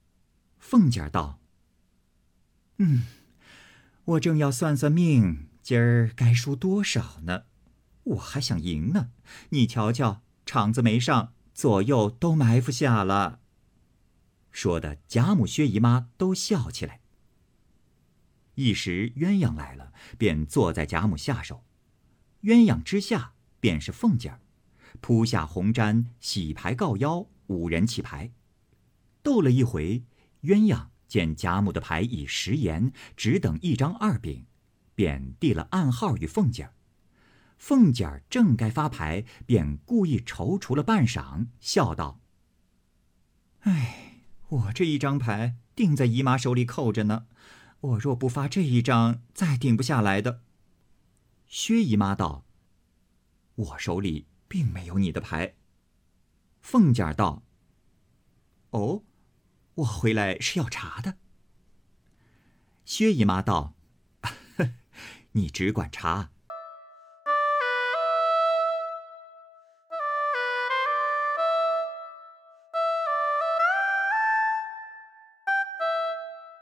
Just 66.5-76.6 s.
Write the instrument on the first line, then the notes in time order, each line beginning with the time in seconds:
oboe
67.27 D5
67.61 B4
67.95 E5
69.92 E5
70.00 D5
70.34 B4
70.70 C5
70.86 D5
71.37 E5
72.74 E5
73.07 D5
73.41 E5
73.59 G5
74.12 A5
75.47 G5
75.81 E5